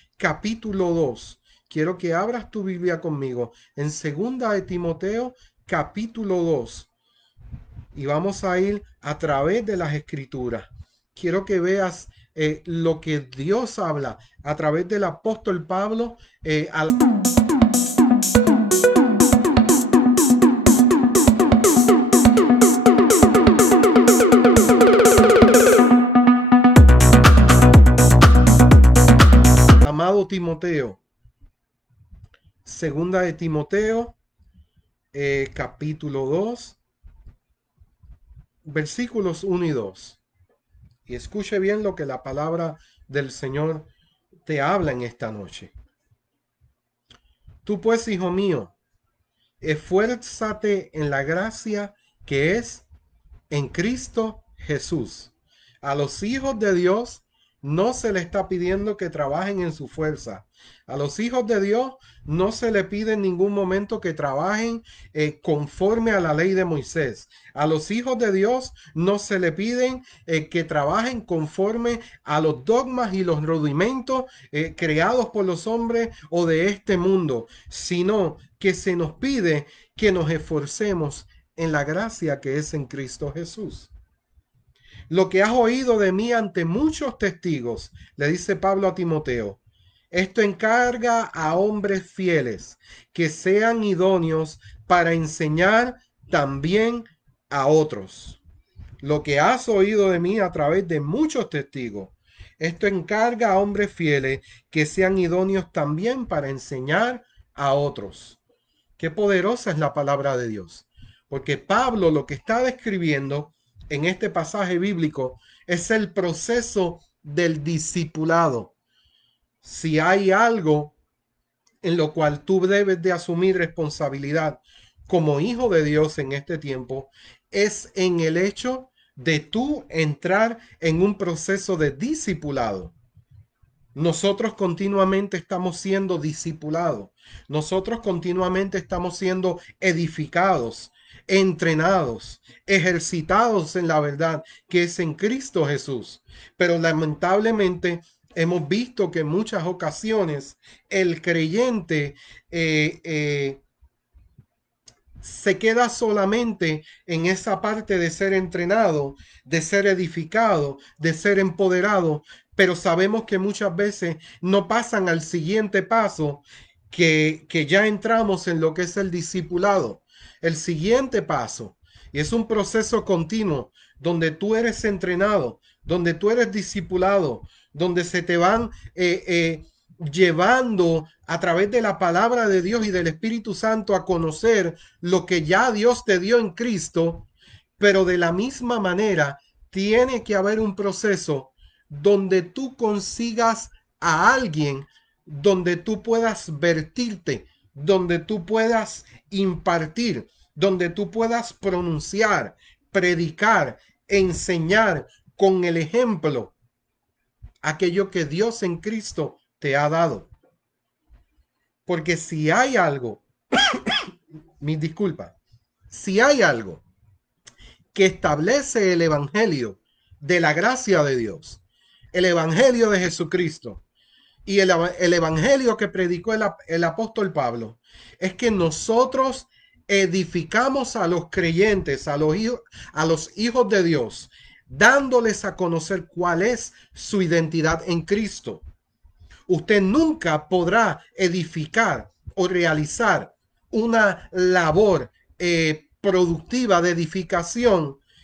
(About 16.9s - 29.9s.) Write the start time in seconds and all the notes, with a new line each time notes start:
17.00 B3, closed hi-hat, mid tom
17.25 B3, open hi-hat
17.37 B3, closed hi-hat, percussion blips
17.49 closed hi-hat, mid tom
17.62 B3, percussion blips
17.74 B3, open hi-hat
17.86 open hi-hat
17.98 B3, closed hi-hat, mid tom
18.11 B3
18.23 open hi-hat
18.35 B4, closed hi-hat, percussion blips
18.47 A3, closed hi-hat, mid tom
18.71 F#4, open hi-hat
18.84 B4, closed hi-hat
18.96 B3, closed hi-hat, mid tom
19.20 B3, open hi-hat, mid tom
19.33 B3, closed hi-hat, percussion blips
19.45 closed hi-hat, mid tom
19.57 B3, percussion blips
19.69 B3, open hi-hat, mid tom
19.81 closed hi-hat
19.93 B3, closed hi-hat, mid tom
20.06 B3
20.17 open hi-hat, mid tom
20.30 B3, closed hi-hat
20.42 B3, closed hi-hat, mid tom
20.66 B3, open hi-hat, mid tom, percussion blips
20.79 B3, closed hi-hat
20.91 closed hi-hat, mid tom
21.03 B3
21.15 B3, open hi-hat, mid tom
21.28 closed hi-hat, percussion blips
21.39 B3, closed hi-hat, mid tom
21.52 B3, percussion blips
21.64 open hi-hat, mid tom
21.76 B3, open hi-hat
21.88 B3, closed hi-hat, mid tom
22.13 B3, open hi-hat, mid tom
22.25 B3, closed hi-hat, percussion blips
22.37 closed hi-hat, mid tom
22.50 B3
22.61 B3, open hi-hat, mid tom
22.74 closed hi-hat
22.86 B3, closed hi-hat, mid tom
22.98 B3, mid tom
23.10 open hi-hat, mid tom
23.23 B3, closed hi-hat, mid tom, percussion blips
23.35 B3, closed hi-hat, mid tom
23.47 mid tom, percussion blips
23.59 B3, open hi-hat, mid tom
23.71 B3, closed hi-hat, mid tom
23.83 closed hi-hat, mid tom
23.96 B3, mid tom
24.08 B3, open hi-hat, mid tom
24.20 closed hi-hat, mid tom
24.32 B3, closed hi-hat, mid tom
24.44 B3, mid tom
24.56 open hi-hat, mid tom, percussion blips
24.69 B3, closed hi-hat, mid tom
24.81 B3, closed hi-hat, mid tom
24.87 mid tom
24.93 mid tom
24.99 mid tom
25.05 B3, open hi-hat, mid tom
25.11 mid tom
25.18 B3, closed hi-hat, mid tom, percussion blips
25.24 mid tom
25.30 closed hi-hat, mid tom
25.36 mid tom
25.42 B3, mid tom, percussion blips
25.48 mid tom
25.54 B3, open hi-hat, mid tom
25.60 mid tom
25.66 open hi-hat, mid tom
25.72 mid tom
25.78 B3
25.91 B3
26.15 B3
26.27 B3
26.52 B3
26.64 B3
26.76 B3 B4, kick, closed hi-hat
26.89 B1 B3 B4, closed hi-hat
27.00 B1, open hi-hat
27.13 B1 B3 B4, closed hi-hat, percussion blips
27.25 B3 B4, kick, clap, closed hi-hat
27.37 B1, closed hi-hat, percussion blips
27.49 B1 B3 B4, clap, open hi-hat
27.62 B1 B3 B4, closed hi-hat
27.74 kick, closed hi-hat
27.86 B1 B3 B4, closed hi-hat
27.98 B1 B3 B4, open hi-hat
28.10 B1, closed hi-hat
28.22 B3 B4, kick, clap, closed hi-hat
28.35 B1 B3 B4, closed hi-hat
28.47 B1, open hi-hat, percussion blips
28.59 B1 B3 B4, closed hi-hat
28.71 B3 B4, kick, closed hi-hat
28.84 B1, closed hi-hat
28.96 B1 B3 B4, open hi-hat
29.08 B1 B3 B4, closed hi-hat, percussion blips
29.20 kick, clap, closed hi-hat
29.32 B1 B3 B4, closed hi-hat, percussion blips
29.44 B1 B3 B4, open hi-hat
29.57 B1, open hi-hat
29.69 B3 B4, kick, clap
29.81 B1 B3 B4, closed hi-hat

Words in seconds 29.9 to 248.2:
amado Timoteo. Segunda de Timoteo, eh, capítulo 2, versículos 1 y 2. Y escuche bien lo que la palabra del Señor te habla en esta noche. Tú pues, hijo mío, esfuérzate en la gracia que es en Cristo Jesús. A los hijos de Dios no se le está pidiendo que trabajen en su fuerza. A los hijos de Dios no se le pide en ningún momento que trabajen eh, conforme a la ley de Moisés. A los hijos de Dios no se le piden eh, que trabajen conforme a los dogmas y los rudimentos eh, creados por los hombres o de este mundo, sino que se nos pide que nos esforcemos en la gracia que es en Cristo Jesús lo que has oído de mí ante muchos testigos, le dice Pablo a Timoteo. Esto encarga a hombres fieles que sean idóneos para enseñar también a otros. Lo que has oído de mí a través de muchos testigos. Esto encarga a hombres fieles que sean idóneos también para enseñar a otros. Qué poderosa es la palabra de Dios. Porque Pablo lo que está describiendo en este pasaje bíblico es el proceso del discipulado. Si hay algo en lo cual tú debes de asumir responsabilidad como hijo de Dios en este tiempo, es en el hecho de tú entrar en un proceso de discipulado. Nosotros continuamente estamos siendo discipulados. Nosotros continuamente estamos siendo edificados entrenados, ejercitados en la verdad que es en Cristo Jesús. Pero lamentablemente hemos visto que en muchas ocasiones el creyente eh, eh, se queda solamente en esa parte de ser entrenado, de ser edificado, de ser empoderado, pero sabemos que muchas veces no pasan al siguiente paso, que, que ya entramos en lo que es el discipulado el siguiente paso. Y es un proceso continuo donde tú eres entrenado, donde tú eres discipulado, donde se te van eh, eh, llevando a través de la palabra de Dios y del Espíritu Santo a conocer lo que ya Dios te dio en Cristo, pero de la misma manera tiene que haber un proceso donde tú consigas a alguien donde tú puedas vertirte, donde tú puedas impartir, donde tú puedas pronunciar, predicar, enseñar con el ejemplo aquello que Dios en Cristo te ha dado. Porque si hay algo, mi disculpa, si hay algo que establece el Evangelio de la gracia de Dios, el Evangelio de Jesucristo, y el, evangelio que predicó el, apóstol Pablo es que nosotros edificamos a los creyentes, a los, hijos, a los hijos de Dios, dándoles a conocer cuál es su identidad en Cristo. Usted nunca podrá edificar o realizar una labor eh, productiva de edificación